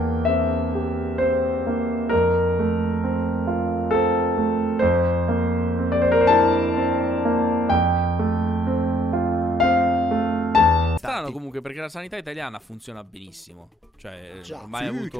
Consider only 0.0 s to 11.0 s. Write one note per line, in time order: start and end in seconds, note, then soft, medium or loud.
0.00 2.08 E2 soft
0.00 0.56 A#3 soft
0.00 0.26 G5 medium
0.25 1.02 C4 soft
0.25 1.19 E5 medium
0.75 1.48 G4 soft
1.18 1.94 C4 soft
1.18 2.11 C5 medium
1.67 2.12 A#3 soft
2.09 4.78 F2 soft
2.09 3.91 A#4 medium
2.59 3.30 A3 soft
3.04 3.75 C4 soft
3.47 4.19 F4 soft
3.91 4.65 C4 soft
3.91 4.81 A4 medium
4.38 4.83 A3 soft
4.79 7.67 F2 soft
4.79 5.90 C5 medium
5.28 6.09 A#3 soft
5.79 6.59 C4 soft
5.92 6.01 D5 medium
6.02 6.11 C5 medium
6.12 6.21 A#4 medium
6.21 6.30 C5 medium
6.27 7.06 E4 soft
6.27 7.71 A5 medium
6.77 7.53 C4 soft
7.25 7.72 A#3 soft
7.69 10.52 F2 soft
7.69 9.61 G5 medium
8.19 8.95 A3 soft
8.67 9.43 C4 soft
9.13 9.91 F4 soft
9.60 10.39 C4 soft
9.60 10.56 F5 medium
10.11 10.58 A3 soft
10.55 10.97 E2 soft
10.55 10.97 A5 loud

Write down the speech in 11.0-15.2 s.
strano comunque perché la sanità italiana funziona benissimo. Cioè, Già, ormai ha sì, avuto...